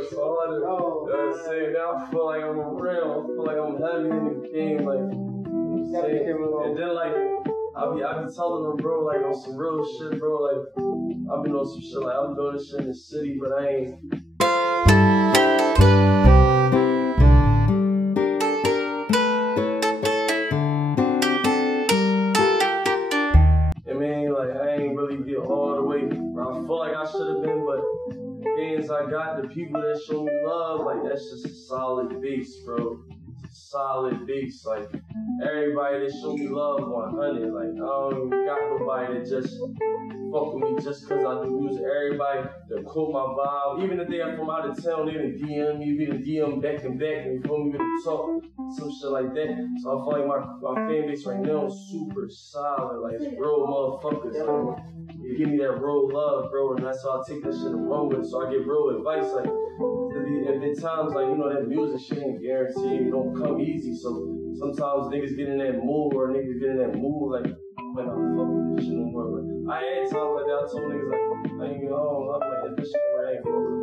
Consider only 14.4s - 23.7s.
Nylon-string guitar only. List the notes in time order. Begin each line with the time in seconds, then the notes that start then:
14.40 F4 A4 C5
14.86 G3
15.33 D4 G4 C5
15.79 G3
16.25 C3
16.72 C4 E4 G4
17.20 D3
17.68 G3
18.16 D4 G4 A#4
18.63 D4 G4 A#4
19.09 A3
19.56 E4 A4 C#5
20.02 E4 A4 C#5
20.51 D3
20.97 C4 D4 F#4
21.44 C4 D4 F#4
21.91 G3
22.38 F4 G4 A#4
22.85 F4 G4 A#4
23.34 D#3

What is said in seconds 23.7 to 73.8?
I mean, like I ain't really get all the way where I feel like I should have been, but I got, the people that show me love, like that's just a solid base, bro. Solid base. Like everybody that show me love 100. Like I don't got nobody that just fuck with me just cause I do music. Everybody that quote my vibe, even if they are from out of town, they done DM me, we done DM back and back, and feel me, we talk, some shit like that. So I feel like my, my fan base right now is super solid, like it's real motherfuckers. Like, you give me that real love, bro, and that's how I take that shit and run with it. So I get real advice, like, to be, at times, like, you know, that music shit ain't guaranteed, it don't come easy. So sometimes niggas get in that mood, or niggas get in that mood, like, man, I fuck with this shit no more. But I had times like that, I told niggas, like, I ain't get home, I'm like, this shit where I ain't fuck with.